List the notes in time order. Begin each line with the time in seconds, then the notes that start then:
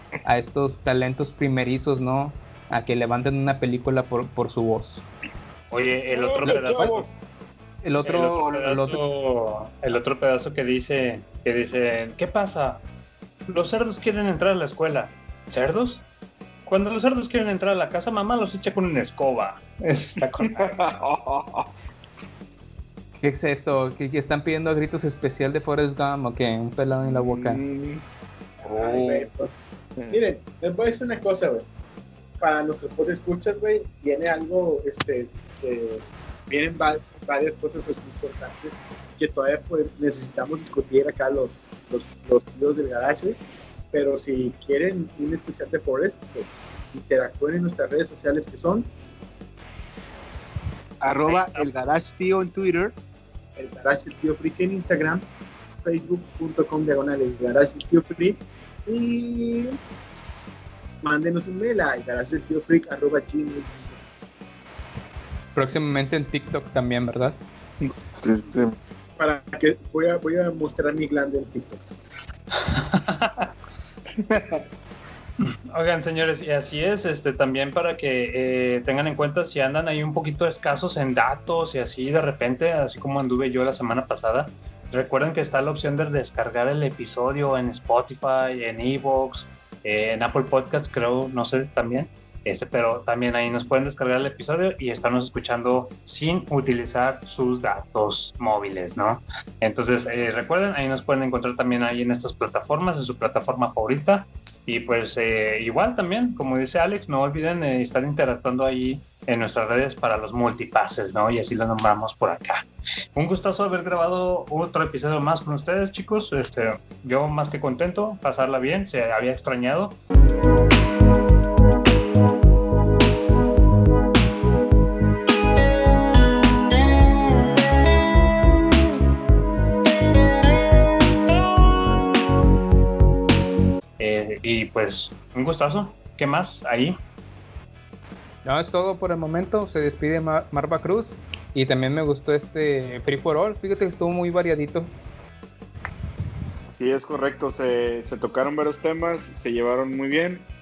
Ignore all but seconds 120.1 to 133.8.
120.14 G#1 G#3 D#4 B4, kick, closed hi-hat
120.29 closed hi-hat
120.43 G#1 B3 D#4 G#4 B4, closed hi-hat
120.57 G#1, closed hi-hat
120.72 G#1, snare, clap, closed hi-hat
120.86 closed hi-hat
121.00 G#2 B3 D#4 G#4 B4, kick, closed hi-hat
121.15 closed hi-hat
121.29 G#1, kick, closed hi-hat
121.43 closed hi-hat
121.57 G#2 B3 D#4 G#4 B4, kick, closed hi-hat
121.72 closed hi-hat
121.86 G#1, snare, clap, closed hi-hat
122.00 closed hi-hat
122.15 G#2 B3 D#4 G#4 B4, closed hi-hat
122.29 closed hi-hat
122.43 G#1 G#3 D#4 B4, kick
122.72 G#1 B3 D#4 G#4 B4
122.86 G#1 B3 D#4 G#4 B4
123.00 G#1, snare
123.29 G#1 B3 D#4 G#4 B4, kick
123.57 G#1, kick
123.72 G#2
123.86 G#1 B3 D#4 G#4 B4, kick
124.15 A#1, snare
124.43 B1 B3 D#4 G#4 B4
124.72 G#1 G#3 D#4 B4, kick
125.00 G#1
125.29 G#4, snare
125.43 G#1
125.57 G#1 C#4, kick
125.86 G#1, kick
126.14 G#1 B3, kick
126.43 G#1, snare
126.72 C#2 C#3 C#4 E4
127.00 kick
127.29 C#2
127.36 B3
127.57 C#4, snare
127.72 C#2
127.86 C#2 E4
128.15 C#2, kick
128.43 C#2, kick
128.72 C#2, snare
129.00 C#2
129.29 G#1 D#4 B4, kick
129.57 G#1
129.86 D#4, snare
130.00 G#1
130.14 G#1 C#4, kick
130.43 G#1 D#4, kick
130.72 G#1, kick
131.00 G#1, snare
131.29 G#1 F#4
131.57 F#1 F#3 C#4 A#4, kick
131.86 F#1
132.15 snare
132.29 F#1
132.43 F#1, kick
132.72 F#1, kick
133.00 F#1, kick
133.29 F#1, snare
133.57 F#1